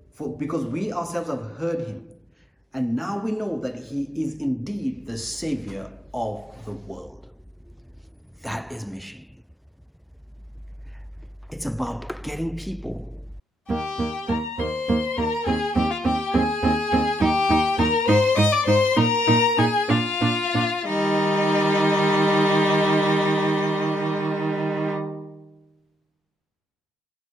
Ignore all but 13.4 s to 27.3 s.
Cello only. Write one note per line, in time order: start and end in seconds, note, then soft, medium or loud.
13.70 13.78 D#2 soft
13.99 14.07 D#2 soft
14.29 14.37 D#2 soft
14.59 14.67 D#2 soft
14.89 14.97 D#2 soft
15.19 15.27 D#2 soft
15.47 15.55 D#2 medium
15.77 15.85 D#2 medium
16.06 16.14 D#2 medium
16.35 16.43 D#2 medium
16.64 16.72 D#2 medium
16.93 17.01 D#2 medium
17.21 17.29 D#2 medium
17.50 17.58 D#2 medium
17.79 17.87 D#2 medium
18.08 18.16 G#2 medium
18.37 18.45 G#2 medium
18.67 18.75 G#2 medium
18.97 19.05 A#2 medium
19.28 19.36 A#2 medium
19.58 19.66 A#2 medium
19.90 19.98 A#2 medium
20.22 20.30 A#2 medium
20.55 20.63 A#2 medium
20.88 24.89 D#3 medium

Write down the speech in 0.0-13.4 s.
for because we ourselves have heard him. And now we know that he is indeed the savior of the world. That is mission. It's about getting people